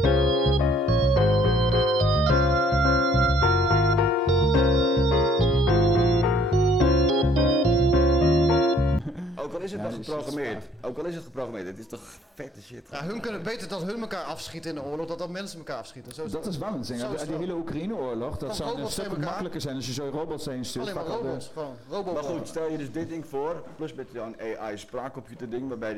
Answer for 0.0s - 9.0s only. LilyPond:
<<
  \new Staff \with { instrumentName = "Tonewheel organ" } { \time 4/4 \key des \major \tempo 4 = 106 aes'4 r8 des''8 c''4 c''8 ees''8 | f''2. r8 bes'8~ | bes'4. aes'8 f'4 r8 ges'8 | f'8 aes'8 ees'8 f'2 r8 | }
  \new Staff \with { instrumentName = "Grand piano" } { \time 4/4 \key des \major <des' f' c''>8. r16 <des' f' ees''>8. r16 <ges' aes' c''>8 <ges' aes' c''>8 <ges' aes' c''>8. r16 | <des' f' c''>8. r16 <des' f' c''>8. r16 <f' ges' bes'>8 <f' ges' bes'>8 <f' ges' bes'>8. r16 | <des' f' c''>8. r16 <des' f' aes'>8. r16 <ges' aes' c''>8 <ges' aes' c''>8 <ges' aes' bes'>8. r16 | <des' fes' f' c''>8. r16 <des' ees' f' c''>8. r16 <des' f' c''>8 <des' f' ees''>8 <des' f' bes'>8. r16 | }
  \new Staff \with { instrumentName = "Grand piano" } { \clef bass \time 4/4 \key des \major des4. r8 aes,4. r8 | des4. r2 r8 | des4. r8 aes,4. r8 | des4. r8 des4. r8 | }
  \new Staff \with { instrumentName = "Fingered electric bass" } { \clef bass \time 4/4 \key des \major des,8 r16 des,8 r16 bes,,16 c,16 aes,,8 bes,,8. r16 aes,,16 d,16 | des,8 r16 des,8 r16 c,16 des,16 ges,,8 aes,,8. r16 ges,,16 d,16 | des,8 r16 des,8 r16 bes,,16 c,16 aes,,8 bes,,4 aes,,8 | des,8 r16 des,8 r16 bes,,16 c,16 des,8 ees,8. r16 des,16 d,16 | }
>>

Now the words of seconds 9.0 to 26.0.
Ook al is het Ja, nog die is geprogrammeerd, ook al is het geprogrammeerd, het is toch vette shit. Ja, hun kunnen beter dat hun elkaar afschieten in de oorlog, dan dat mensen elkaar afschieten. Zo is Dat is wel een ding. Die hele Oekraïne-oorlog, dat zou een stuk makkelijker zijn als je zo robots heen stuurt. Alleen maar de- robots, gewoon robots. Maar goed, stel je dus dit ding voor, plus met zo'n AI spraakcomputer ding, waarbij